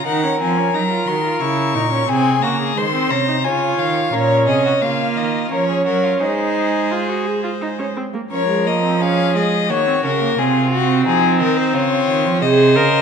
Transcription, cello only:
0.07 D#3
0.41 F3
0.74 F#3
1.08 D#3
1.41 C#3
1.75 A#2
2.09 C3
2.42 C#3
2.77 D#3
3.11 C3
3.45 C#3
3.79 D#3
4.13 A#2
4.48 C3
4.82 C#3
5.17 D#3
5.51 F3
5.86 F#3
6.21 G#3
8.31 F3
9.69 D#3
10.04 C#3
10.38 C3
11.06 F3
11.40 D#3
11.74 C#3
12.08 D#3
12.25 F3
12.42 C3
12.76 C#3

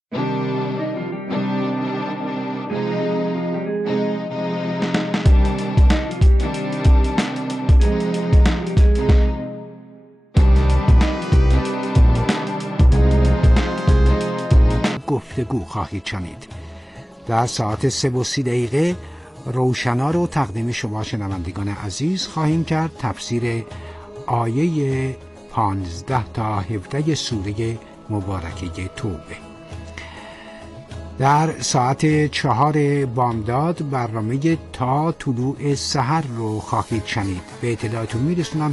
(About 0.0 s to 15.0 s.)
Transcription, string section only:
0.14 C3 D#3 G3 D4
1.30 C3 D#3 G3 D4
2.69 C3 F3 G#3 D#4
3.85 C3 F3 G#3 D#4
4.30 C3 F3 G#3 D#4
5.24 C3 D#3 G3 D4
6.40 C3 D#3 G3 D4
7.80 C3 F3 G#3 D#4
8.96 C3 F3 G#3 D#4
10.35 C3 D#3 G3 D4
11.51 C3 D#3 G3 D4
12.91 C3 F3 G#3 D#4
14.06 C3 F3 G#3 D#4
14.51 C3 F3 G#3 D#4

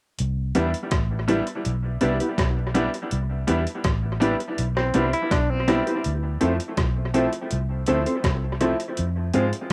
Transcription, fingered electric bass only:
0.20 C2
0.57 E2
0.92 A1
1.66 B1
2.03 C2
2.39 B1
3.12 C2
3.49 E2
3.85 A1
4.59 B1
4.96 C2
5.32 B1
6.06 D2
6.42 F2
6.78 B1
7.52 C2
7.89 D2
8.25 C2
8.99 F2
9.36 G#2

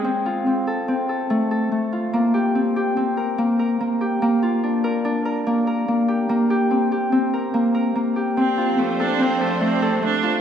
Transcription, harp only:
Already playing: G#3 A#3 F4 G#4
0.04 C4
0.26 F4
0.47 C4
0.67 A4
0.88 C4
1.09 A4
1.30 A3
1.51 A4
1.72 A3
1.93 F4
2.13 A#3
2.34 G4
2.55 C4
2.76 G4
2.97 C4
3.17 A#4
3.38 A#3
3.59 A#4
3.81 A#3
4.01 G4
4.22 A#3
4.43 F4
4.63 D4
4.84 A#4
5.05 D4
5.25 A#4
5.47 A#3
5.67 A#4
5.88 A#3
6.08 G4
6.29 A#3
6.50 G4
6.71 C4
6.92 G4
7.12 C4
7.33 A#4
7.54 A#3
7.75 A#4
7.95 A#3
8.16 G4
8.37 C4
8.58 F4
8.78 C4
9.00 A4
9.20 C4
9.41 A4
9.61 A3
9.82 A4
10.02 A3
10.23 F4

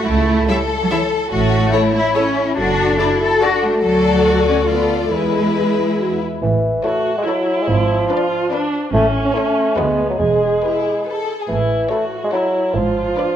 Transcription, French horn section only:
0.49 E4 C#5
0.91 E4 C#5
1.31 E4 C#5
2.57 F#4 A4
4.68 F4
5.12 E4 B4
5.55 G#4
5.78 E4
5.99 F#4
6.21 E4

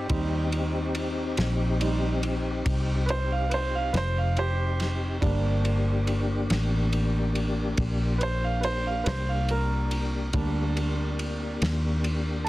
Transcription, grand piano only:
Already playing: G4
0.09 G3 C4 D#4
1.80 G3 C4 D#4
3.06 B4
3.10 C5
3.32 F5
3.50 B4
3.54 C5
3.75 F5
3.93 B4
3.97 C5
4.18 F5
4.38 G4 C5
5.21 G3 A#3 D4
8.18 B4
8.23 C5
8.44 F5
8.61 B4 C5
8.87 F5
9.04 B4
9.08 C5
9.29 F5
9.51 A#4
10.33 G3 A#3 D4
12.45 A5

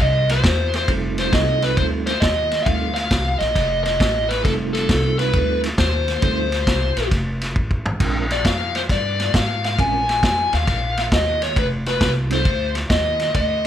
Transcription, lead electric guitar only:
0.02 D#5
0.31 C5
0.76 C5
1.19 C5
1.34 D#5
1.63 B4
1.77 C5
2.06 C5
2.20 D#5
2.63 E5 F5
2.95 F5
3.39 D#5
3.84 D#5
4.29 B4
4.44 A4
4.73 A4
5.19 B4
5.78 C5
6.23 C5
8.32 D5
8.46 F5
8.76 C5
8.91 D5
9.36 F5
9.65 F5
9.80 G#5
10.09 G#5
10.25 G#5
10.54 F5
10.99 F5
11.13 D#5
11.43 C#5
11.58 B4
11.88 B4
12.03 B4
12.33 C5
12.90 D#5
13.35 D#5

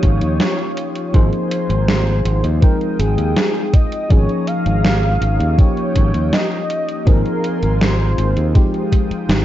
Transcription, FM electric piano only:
Already playing: F3 A#3 C#4 D#4 G4
1.12 F3 A#3 C4 D#4 G#4
2.61 F3 G#3 C4 D#4 G5
4.09 F3 A#3 C#4 D#4 G#4
5.57 F3 A#3 C#4 D#4 G4
7.05 F3 A#3 C4 D#4 G#4
8.54 F3 G#3 C4 D#4 G4

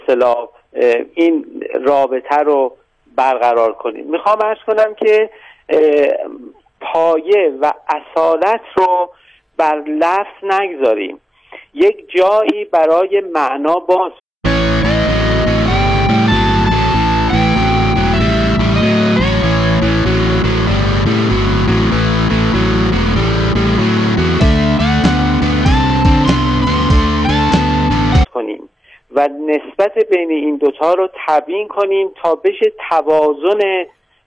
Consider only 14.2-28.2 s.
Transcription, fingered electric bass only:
14.45 A1
14.84 A1
15.07 A1
15.46 A1
15.70 G1
16.09 A2
16.32 G1
16.70 A1
16.94 A1
17.33 A1
17.56 A1
17.96 E1
18.19 A1
18.58 A1
18.81 A2
19.19 A1
19.42 A1
19.82 A1
20.05 A1
20.44 A1
20.69 G1
21.07 A2
21.31 G1
21.69 A1
21.92 A1
22.32 A1
22.54 A1
22.93 E1
23.16 A1
23.55 A1
23.78 A2
24.18 E2
24.41 D2
24.80 D2
25.03 D2
25.42 D2
25.66 C2
26.05 D3
26.27 C2
26.66 D2
26.90 D2
27.29 D2
27.52 D2
27.90 A1
28.15 D2

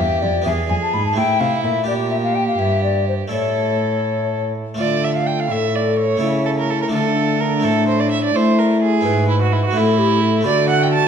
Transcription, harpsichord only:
Already playing: G4
0.00 E2
0.23 F2
0.42 B3 D4 G#4
0.46 E2
0.70 F2
0.94 G#2
1.13 A3 C4 E4
1.18 A2
1.41 C3
1.65 A#2
1.84 D4 G4
1.88 A#2
2.59 G2
3.28 A3 E4 A4
3.32 A2
4.74 A3 F4 A4
4.79 D3
5.50 A2
6.17 A3 E4 A4
6.21 C#3
6.88 A3 D4 F4
6.93 D3
7.59 A3 C4 E4
7.64 A2
8.35 A3
9.01 B3 E4
9.06 G#2
9.71 A3 C4 E4
9.75 A2
10.41 A3 C4 F#4
10.45 D3

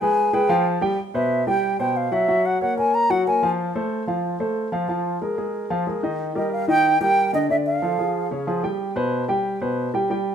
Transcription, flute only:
0.01 G#5
0.34 G5
1.15 E5
1.48 G5
1.80 G5
1.97 F5
2.13 E5
2.46 F#5
2.62 F#5
2.78 G#5
2.94 A#5
3.10 F#5
3.27 G#5
6.37 D#5
6.53 F5
6.69 G5
7.02 G5
7.34 D#5
7.51 E5
7.66 F5

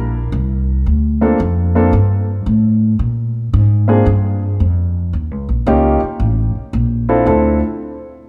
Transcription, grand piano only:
1.21 A#3 C4 D4 F4 A4
1.75 A#3 C4 D4 F4 A4
3.88 A#3 C4 D4 F4 G#4
5.67 A#3 C#4 D#4 F4 G4
7.09 C4 D4 E4 F4 A4
7.26 C4 D4 E4 F4 A4

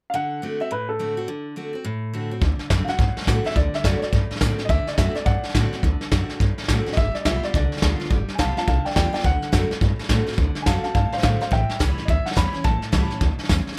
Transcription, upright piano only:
0.10 F5
0.15 F#5
0.61 E5
0.72 B4
0.89 A4
2.84 F5
2.89 F#5
3.46 E5
3.57 D5
3.75 E5
3.85 D5
3.99 C#5
4.03 D5
4.65 D#5
4.70 E5
4.88 D5
4.94 D#5
4.98 E5
5.15 D5
5.25 D5 F#5
6.93 D#5
6.97 E5
7.14 D5
7.21 D#5
7.26 E5
7.44 D5
7.55 D5
8.35 G#5
8.39 F5 A5
8.58 F5 A5
8.68 F5 A5
8.85 D5 G5
8.96 D5 G5
9.13 D5 G5
9.25 F#5
10.62 G#5
10.67 F5 A5
10.84 F5 A5
10.95 F5 A5
11.13 C5 F5
11.24 C5 F5
11.42 C5 F5
11.52 E5 G5
12.05 D#5
12.10 E5
12.26 F#5
12.37 B5
12.64 A5

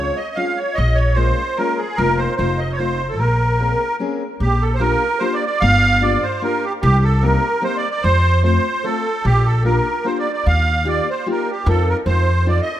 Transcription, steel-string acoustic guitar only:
Already playing: G#3 C4 C#4 F4
0.37 G#3 C4 C#4 F4
1.16 G#3 A#3 C#4 F4
1.58 G#3 A#3 C#4 F4
1.99 A#3 C4 D#4 F4
2.38 A3 C4 D#4 F4
2.79 A3 C4 D#4 F4
3.59 A#3 C4 C#4 G#4
4.00 A#3 C4 C#4 G#4
4.79 A#3 D4 F4 G4
5.21 A#3 D4 F4 G4
6.01 A#3 D4 F4 G4
6.42 A#3 D4 F4 G4
7.22 A#3 C4 D#4 G4
7.61 A#3 C4 D#4 G4
8.43 A3 C4 F4 A4
8.84 A3 C4 F4 A4
9.65 A#3 D4 F4 G4
10.04 A#3 D4 F4 G4
10.85 A#3 D#4 F4 G4
11.26 A#3 D#4 F4 G4
11.66 C4 D#4 F4 A#4
12.07 C4 D#4 F4 A4
12.46 C4 D#4 F4 A4

